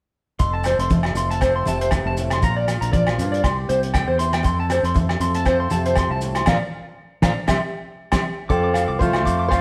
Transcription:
0.39 F1 F2 A4 C6, kick, closed hi-hat, muted conga, maracas
0.54 A5
0.64 C5, cross-stick, closed hi-hat, muted conga, low agogo, maracas
0.79 F1 C6, closed hi-hat
0.90 F3 A3, kick, closed hi-hat, high conga, maracas
1.03 cross-stick, low agogo
1.15 F1 A4 C6, closed hi-hat, maracas
1.31 A5, closed hi-hat
1.41 C4 C5, kick, cross-stick, closed hi-hat, muted conga, low agogo, maracas
1.56 C6
1.65 F1 C3 A3 A5, closed hi-hat, high conga, maracas
1.81 C5, closed hi-hat
1.91 G2, muted clean electric guitar stroke, kick, cross-stick, closed hi-hat, high conga, low agogo, maracas
2.05 F1 A5
2.17 A2, closed hi-hat, muted conga, maracas
2.30 C6, cross-stick, closed hi-hat, low agogo
2.42 A#1 A#2 F4 A#5, kick, closed hi-hat, muted conga, maracas
2.57 D5
2.67 cross-stick, closed hi-hat, muted conga, low agogo, maracas
2.81 A#1 A#5, closed hi-hat
2.93 F3 A#3 D5, kick, closed hi-hat, high conga, maracas
3.07 cross-stick, low agogo
3.18 G2 F4, closed hi-hat, maracas
3.32 D5, closed hi-hat
3.43 C2 G4 C6, muted steel-string acoustic guitar stroke, kick, cross-stick, closed hi-hat, muted conga, low agogo, maracas
3.69 C2 C5, closed hi-hat, maracas
3.83 closed hi-hat
3.94 D3 G5, kick, cross-stick, closed hi-hat, high conga, low agogo, maracas
4.07 E2 C5
4.19 E3 C6, closed hi-hat, muted conga, maracas
4.33 G5, cross-stick, closed hi-hat, low agogo
4.43 F2 A4 C6, kick, closed hi-hat, muted conga, maracas
4.60 A5
4.70 C5, cross-stick, closed hi-hat, muted conga, low agogo, maracas
4.83 F2 C6, closed hi-hat
4.94 F3 A3, kick, closed hi-hat, high conga, maracas
5.09 cross-stick, low agogo
5.20 F2 A4 C6, closed hi-hat, maracas
5.35 A5, closed hi-hat
5.45 C4 C5, kick, cross-stick, closed hi-hat, muted conga, low agogo, maracas
5.60 C6
5.70 F2 C3 A3 A5, closed hi-hat, high conga, maracas
5.86 C5, closed hi-hat
5.96 C6, kick, cross-stick, closed hi-hat, high conga, low agogo, maracas
6.10 C2 A5
6.21 A2, closed hi-hat, muted conga, maracas
6.35 C6, cross-stick, closed hi-hat, low agogo
6.46 A#1 D3 F3 A#3 D5 F5 A#5, kick, snare, high conga, low agogo, maracas
7.22 A#1 D3 F3 A#3 D5 F5 A#5, kick, snare, high conga, low agogo, maracas
7.47 C2 C3 E3 G3 E5 G5 C6, kick, snare, high conga, low agogo, maracas
8.12 C2 C3 E3 G3 E5 G5 C6, kick, snare, high conga, low agogo, maracas
8.49 F2 F3 C4 A4 D6, kick, muted conga, maracas
8.63 D6
8.74 F5, muted steel-string acoustic guitar stroke, cross-stick, closed hi-hat, low agogo, maracas
8.88 C2 D6
8.99 A3 F4 C5, kick, muted conga, high conga, maracas
9.13 cross-stick, low agogo
9.25 F2 F3 D6, kick, closed hi-hat, maracas
9.39 D6
9.48 A3 C5 F5, kick, cross-stick, muted conga, low agogo, maracas
9.53 F4

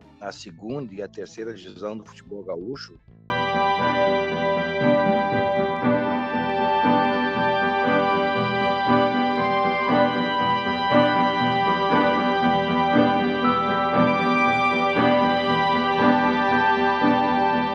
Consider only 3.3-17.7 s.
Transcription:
Already playing: E2 G4 D5 G5 B5 D6
3.54 E2 G3 B3
3.78 E1 E2 B3 D4, taiko
4.05 E2 G3 B3
4.30 E1 E2 B3
4.56 E2 G3 B3
4.80 E1 E2 B3 D4, taiko mid
5.06 E2 G3 B3, taiko high
5.32 E1 E2 B3, taiko low-mid
5.57 E2 G3 B3, taiko low
5.82 E1 E2 B3 D4 G4 D5 G5 A5 D6, taiko
6.08 E2 G3 B3
6.33 E1 E2 B3
6.58 E2 G3 B3
6.83 E1 E2 B3 D4
7.10 E2 G3 B3
7.35 E1 E2 B3
7.60 E2 G3 B3
7.85 E1 E2 B3 D4 B5
8.11 E2 G3 B3
8.36 E1 E2 B3
8.60 E2 G3 B3
8.86 E1 E2 B3 D4
9.12 E2 G3 B3
9.38 E1 E2 B3 C6
9.64 E2 G3 B3
9.88 E1 E2 B3 D4 G4 D5 G5 B5
10.13 E2 G3 B3
10.40 E1 E2 B3
10.65 E2 G3 B3
10.91 E1 E2 B3 D4
11.15 E2 G3 B3
11.40 E1 E2 B3
11.66 E2 G3 B3
11.91 E1 E2 B3 D4
12.17 E2 G3 B3
12.42 E1 E2 B3
12.68 E2 G3 B3
12.93 E1 E2 B3 D4
13.19 E2 G3 B3
13.43 E1 E2 B3 E6
13.68 E2 G3 B3
13.93 E1 E2 B3 D4 G4 D5 G5 B5 D6, taiko
14.19 E2 G3 B3
14.45 E1 E2 B3
14.71 E2 G3 B3
14.96 E1 E2 B3 D4 B5
15.22 E2 G3 B3
15.48 E1 E2 B3
15.74 E2 G3 B3
15.98 E1 E2 B3 D4 A5
16.25 E2 G3 B3
16.49 E1 E2 B3 G6
16.76 E2 G3 B3
17.01 E1 E2 B3 D4
17.26 E2 G3 B3
17.51 E1 E2 B3

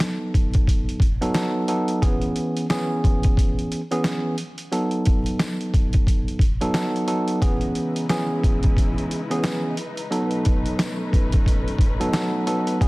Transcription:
Already playing: F#3 B3 D#4 A4
0.00 snare, closed hi-hat, tambourine
0.34 kick, closed hi-hat
0.54 kick, closed hi-hat
0.67 kick, closed hi-hat
0.89 closed hi-hat
1.00 kick, closed hi-hat
1.21 F#3 B3 D#4 A4, closed hi-hat
1.34 F#3 B3 D#4 A4, snare, closed hi-hat, tambourine
1.68 F#3 B3 D#4 A4, closed hi-hat
1.88 closed hi-hat
2.02 E3 B3 C#4 G#4, kick, closed hi-hat
2.22 closed hi-hat
2.36 closed hi-hat
2.57 closed hi-hat
2.70 E3 B3 C#4 G#4, snare, closed hi-hat, tambourine
3.04 kick, closed hi-hat
3.23 kick, closed hi-hat
3.37 kick, closed hi-hat
3.59 closed hi-hat
3.72 closed hi-hat
3.91 E3 B3 C#4 G#4, closed hi-hat
4.04 snare, closed hi-hat, tambourine
4.38 closed hi-hat
4.58 closed hi-hat
4.72 F#3 B3 D#4 A4, closed hi-hat
4.91 closed hi-hat
5.05 kick, closed hi-hat
5.26 closed hi-hat
5.39 snare, closed hi-hat, tambourine
5.61 closed hi-hat
5.74 kick, closed hi-hat
5.93 kick, closed hi-hat
6.07 kick, closed hi-hat
6.28 closed hi-hat
6.39 kick, closed hi-hat
6.61 F#3 B3 D#4 A4, closed hi-hat
6.74 F#3 B3 D#4 A4, snare, closed hi-hat, tambourine
6.96 closed hi-hat
7.07 F#3 B3 D#4 A4, closed hi-hat
7.28 closed hi-hat
7.41 C#3 E3 G#3 B3 C#4 D#4 E4 G#4 B4, kick, closed hi-hat
7.61 closed hi-hat
7.75 closed hi-hat
7.96 closed hi-hat
8.09 E3 B3 C#4 G#4, snare, closed hi-hat, tambourine
8.43 kick, closed hi-hat
8.63 kick, closed hi-hat
8.77 kick, closed hi-hat
8.98 closed hi-hat
9.11 closed hi-hat
9.30 E3 B3 C#4 G#4, closed hi-hat
9.43 snare, closed hi-hat, tambourine
9.77 closed hi-hat
9.97 closed hi-hat
10.11 B2 F#3 A3 B3 C#4 D#4 A4, closed hi-hat
10.31 closed hi-hat
10.45 kick, closed hi-hat
10.66 closed hi-hat
10.79 snare, closed hi-hat, tambourine
11.13 kick, closed hi-hat
11.32 kick, closed hi-hat
11.46 kick, closed hi-hat
11.68 closed hi-hat
11.79 kick, closed hi-hat
12.00 F#3 B3 D#4 A4, closed hi-hat
12.12 F#3 B3 D#4 A4, snare, closed hi-hat, tambourine
12.46 F#3 B3 D#4 A4, closed hi-hat
12.67 closed hi-hat
12.80 C#3 E3 G#3 B3 C#4 E4 G#4, kick, closed hi-hat

